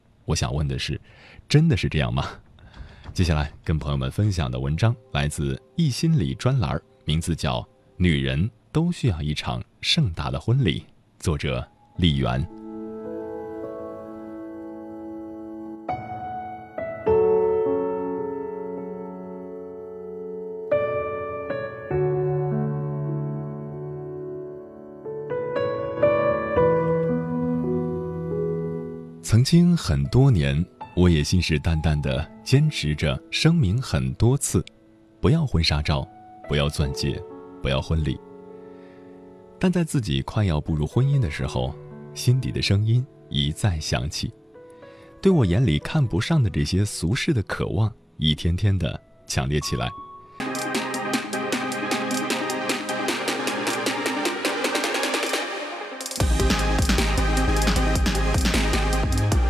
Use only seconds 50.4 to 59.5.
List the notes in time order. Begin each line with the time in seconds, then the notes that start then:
Already playing: G#3 C4 D#4 G4 G#4 C5 D#5 G#5, riser
50.46 D#4
50.55 C4 G4 G#4 D#5 G5, closed hi-hat
50.59 closed hi-hat
50.62 D#4, closed hi-hat
50.74 C4 G4 G#4 D#5 A#5, snare, closed hi-hat
50.85 G#4
50.94 C4, closed hi-hat
51.04 C4 D#4 G4 G#4 D#5 G5
51.13 C4, snare, closed hi-hat
51.24 D#4
51.33 C4 G4 G#4 D#5 G5, closed hi-hat
51.43 G#4
51.52 C4 G4 G#4 D#5 G5, snare, closed hi-hat
51.63 D#4
51.72 C4, closed hi-hat
51.82 C4 D#4 G4 G#4 D#5 G#5
51.91 G4, snare, closed hi-hat
52.02 G#4
52.11 C4 G4 G#4 D#5 G5, closed hi-hat
52.14 closed hi-hat
52.17 closed hi-hat
52.21 D#4
52.30 C4 G4 G#4 D#5 A#5, snare, closed hi-hat
52.41 D#4
52.50 G4, closed hi-hat
52.60 C4 G4 G#4 D#5 G5
52.69 C4, snare, closed hi-hat
52.80 D#4
52.89 C4 G4 G#4 D#5 G5, closed hi-hat
52.99 D#4
53.08 A#2 G#3 C4 D4 F4 G4 G#4 A#4 D5 G5, snare, closed hi-hat
53.19 G4
53.27 C4, snare, closed hi-hat
53.38 C4 D4 G#4 A#4 D5 G#5
53.47 C4, snare, closed hi-hat
53.58 D4
53.67 C4 F4 G#4 A#4 D5 G5, snare, closed hi-hat
53.70 closed hi-hat
53.73 G4, closed hi-hat
53.86 C4 G#4 A#4 D5 A#5, snare, closed hi-hat
53.97 D4
54.06 C4, snare, closed hi-hat
54.16 C4 D4 G#4 A#4 D5 G5
54.25 F4, snare, closed hi-hat
54.35 G4
54.45 C4 G#4 A#4 D5 G5, snare, closed hi-hat
54.55 D4
54.64 C4 G#4 A#4 D5 G5, snare, closed hi-hat
54.75 D4, snare
54.83 F4, snare, closed hi-hat
54.94 C4 G4 G#4 A#4 D5 G#5, snare
55.03 C4, snare, closed hi-hat
55.14 D4, snare
55.23 C4 G#4 A#4 D5 G5, snare, closed hi-hat
55.26 closed hi-hat
55.29 D4, closed hi-hat
55.33 snare
55.42 F4
55.52 G4
55.61 D4
55.72 F4
55.81 G#4
55.91 C4
56.00 C4, closed hi-hat
56.06 closed hi-hat
56.11 C4, closed hi-hat
56.16 closed hi-hat
56.20 G#1 C4 G4 G#4 D#5 G5, kick, closed hi-hat, crash
56.30 D#4
56.39 G4, kick, closed hi-hat
56.50 G#1 C4 G4 G#4 D#5 G#5, snare
56.59 C4, closed hi-hat
56.70 D#4
56.78 G#1 C4 G4 G#4 D#5 G5, kick, closed hi-hat
56.82 closed hi-hat
56.85 D#4, closed hi-hat
56.89 snare
56.98 G#1 C4 G4 G#4 D#5 A#5, snare, closed hi-hat
57.08 G#4
57.17 G#1 C4 G4 G#4 D#5 G5, closed hi-hat
57.28 D#4
57.37 C4, closed hi-hat
57.47 G#1 C4 D#4 G4 G#4 D#5 G#5
57.56 G4, closed hi-hat
57.62 closed hi-hat
57.67 G#4, snare
57.76 G#1 C4 G4 G#4 D#5 G5, closed hi-hat
57.86 D#4
57.95 C4, kick, closed hi-hat
58.06 G#1 C4 D#4 G4 G#4 D#5 G#5, snare
58.15 G4, closed hi-hat
58.25 G#4
58.34 C4 G4 G5, kick, closed hi-hat
58.38 closed hi-hat
58.41 closed hi-hat
58.45 D#4, snare
58.54 G#1 C4 G4 G#4 D#5 A#5, snare, closed hi-hat
58.64 D#4
58.73 G#1 C4 G4 G#4 D#5 G5, snare, closed hi-hat
58.84 G#4
58.93 C4, closed hi-hat
59.03 G#2 C4 D#4 G4 G#4 D#5 G#5, kick
59.12 C4, closed hi-hat
59.18 closed hi-hat
59.23 D#4
59.32 A#1 C4 F4 G#4 A#4 D5 G5, kick, closed hi-hat
59.42 G4